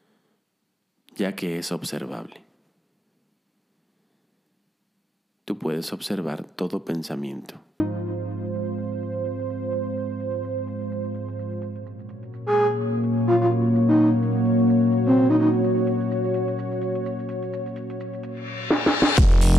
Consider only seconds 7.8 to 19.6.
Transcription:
7.80 11.58 G#3 medium
7.80 11.58 F4 medium
7.80 11.58 C5 medium
7.80 closed hi-hat medium
7.98 closed hi-hat soft
8.08 shaker medium
8.21 closed hi-hat soft
8.21 shaker soft
8.31 closed hi-hat medium
8.31 shaker soft
8.45 closed hi-hat soft
8.45 shaker soft
8.55 shaker medium
8.68 closed hi-hat soft
8.68 shaker soft
8.78 closed hi-hat medium
8.78 shaker soft
8.92 closed hi-hat soft
8.92 shaker soft
9.03 shaker medium
9.16 closed hi-hat soft
9.16 shaker soft
9.26 closed hi-hat medium
9.26 shaker soft
9.39 closed hi-hat soft
9.50 shaker medium
9.63 closed hi-hat soft
9.63 shaker soft
9.73 closed hi-hat medium
9.73 shaker soft
9.87 closed hi-hat soft
9.97 shaker medium
10.10 closed hi-hat soft
10.10 shaker soft
10.20 closed hi-hat medium
10.20 shaker soft
10.34 closed hi-hat soft
10.34 shaker soft
10.44 shaker medium
10.57 closed hi-hat soft
10.57 shaker soft
10.67 closed hi-hat medium
10.67 shaker soft
10.81 closed hi-hat soft
10.81 shaker soft
10.92 shaker medium
11.05 closed hi-hat soft
11.05 shaker soft
11.15 closed hi-hat medium
11.15 shaker soft
11.28 closed hi-hat soft
11.28 shaker soft
11.39 shaker medium
11.52 closed hi-hat soft
11.52 shaker soft
11.62 18.67 A#3 medium
11.62 18.67 F#4 medium
11.62 18.67 C#5 medium
11.62 closed hi-hat medium
11.62 shaker soft
11.76 closed hi-hat soft
11.86 shaker medium
11.99 closed hi-hat soft
11.99 shaker soft
12.09 closed hi-hat medium
12.09 shaker soft
12.23 closed hi-hat soft
12.23 shaker soft
12.33 shaker medium
12.47 12.67 G#4 medium
12.47 closed hi-hat soft
12.47 shaker soft
12.56 closed hi-hat medium
12.70 closed hi-hat soft
12.70 shaker soft
12.81 shaker medium
12.94 closed hi-hat soft
12.94 shaker soft
13.04 closed hi-hat medium
13.04 shaker soft
13.17 closed hi-hat soft
13.27 13.36 F4 medium
13.27 shaker medium
13.41 13.47 F4 medium
13.41 closed hi-hat soft
13.51 closed hi-hat medium
13.51 shaker soft
13.65 closed hi-hat soft
13.75 shaker medium
13.88 14.09 D#4 medium
13.88 closed hi-hat soft
13.88 shaker soft
13.98 closed hi-hat medium
13.98 shaker soft
14.12 closed hi-hat soft
14.12 shaker soft
14.22 shaker medium
14.35 closed hi-hat soft
14.35 shaker soft
14.45 closed hi-hat medium
14.45 shaker soft
14.59 closed hi-hat soft
14.59 shaker soft
14.70 shaker medium
14.83 closed hi-hat soft
14.83 shaker soft
14.93 closed hi-hat medium
14.93 shaker soft
15.06 15.27 C4 medium
15.06 closed hi-hat soft
15.06 shaker soft
15.17 shaker medium
15.30 15.36 D#4 medium
15.30 closed hi-hat soft
15.30 shaker soft
15.40 15.49 D#4 medium
15.40 closed hi-hat medium
15.40 shaker soft
15.54 closed hi-hat soft
15.64 shaker medium
15.77 closed hi-hat soft
15.77 shaker soft
15.87 closed hi-hat medium
15.87 shaker soft
16.01 closed hi-hat soft
16.01 shaker soft
16.11 shaker medium
16.24 closed hi-hat soft
16.24 shaker soft
16.34 closed hi-hat medium
16.34 shaker soft
16.48 closed hi-hat soft
16.48 shaker soft
16.59 shaker medium
16.72 closed hi-hat soft
16.72 shaker soft
16.82 closed hi-hat medium
16.82 shaker soft
16.95 closed hi-hat soft
17.06 shaker medium
17.19 closed hi-hat soft
17.19 shaker soft
17.29 closed hi-hat medium
17.29 shaker soft
17.43 closed hi-hat medium
17.43 shaker soft
17.53 shaker medium
17.66 closed hi-hat soft
17.66 shaker soft
17.76 closed hi-hat medium
17.76 shaker soft
17.90 closed hi-hat medium
17.90 shaker soft
18.00 shaker medium
18.13 closed hi-hat soft
18.13 shaker soft
18.23 closed hi-hat medium
18.23 reverse cymbal medium
18.23 shaker soft
18.37 closed hi-hat soft
18.37 shaker soft
18.48 shaker medium
18.61 closed hi-hat soft
18.61 shaker soft
18.71 snare medium
18.86 snare medium
19.02 snare medium
19.18 19.58 F1 medium
19.18 19.58 G#3 medium
19.18 19.58 F4 medium
19.18 19.58 C5 medium
19.18 kick loud
19.18 closed hi-hat medium
19.18 crash loud
19.18 tambourine medium
19.18 downlifter medium
19.18 shaker soft
19.32 closed hi-hat soft
19.41 open hi-hat loud
19.41 tambourine medium
19.41 shaker medium
19.55 closed hi-hat medium

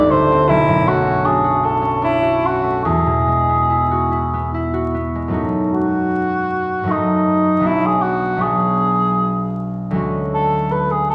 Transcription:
0.00 0.53 G1 medium
0.00 0.53 D2 soft
0.00 0.31 C4 medium
0.00 0.54 F4 medium
0.00 0.12 D5 loud
0.11 0.86 A3 soft
0.11 0.50 C5 medium
0.32 0.53 C4 medium
0.49 2.89 B1 medium
0.49 0.90 E4 medium
0.68 2.89 F#2 medium
0.87 2.62 A3 medium
0.87 1.27 F#4 medium
1.06 1.81 C#4 medium
1.25 1.62 D4 medium
1.25 1.67 G#4 medium
1.44 2.21 F#4 soft
1.63 2.01 D4 soft
1.63 2.04 A4 medium
1.82 2.41 C#4 medium
2.02 2.89 D4 medium
2.02 2.47 E4 medium
2.22 3.90 F#4 soft
2.43 2.89 C#4 soft
2.43 2.85 F#4 medium
2.64 2.89 A3 soft
2.85 5.37 E2 medium
2.85 4.50 G#4 medium
3.06 5.37 B2 soft
3.28 5.14 G#3 soft
3.49 4.33 B3 soft
3.70 4.10 E4 soft
3.91 4.72 F#4 soft
4.12 4.53 E4 soft
4.34 4.93 B3 soft
4.54 5.38 E4 medium
4.74 5.32 F#4 soft
4.94 5.38 B3 soft
5.15 5.38 G#3 soft
5.28 6.82 F#2 soft
5.28 6.84 F#3 soft
5.28 6.85 A3 soft
5.32 6.86 D#4 soft
5.32 6.88 F#4 soft
5.74 6.93 F#4 medium
6.83 7.65 F#2 soft
6.83 7.59 F#3 soft
6.83 7.67 A3 soft
6.83 7.67 D#4 soft
6.89 7.68 D#4 medium
6.89 7.64 F#4 soft
7.60 8.36 B1 soft
7.60 8.36 F#3 soft
7.60 8.38 B3 soft
7.60 8.39 D4 soft
7.65 7.88 E4 medium
7.65 8.40 F#4 soft
7.86 8.03 G#4 medium
8.02 8.43 F#4 medium
8.37 9.97 B1 soft
8.37 9.90 F#3 soft
8.37 9.98 B3 soft
8.37 11.14 D4 soft
8.42 9.94 F#4 soft
8.42 9.58 G#4 medium
9.90 11.14 D2 soft
9.90 11.14 F#3 soft
9.90 11.14 G#3 soft
9.90 11.14 C#4 soft
9.95 11.14 F#4 soft
10.34 10.73 A4 medium
10.72 10.93 B4 medium
10.91 11.09 G#4 medium
11.10 11.14 A4 medium

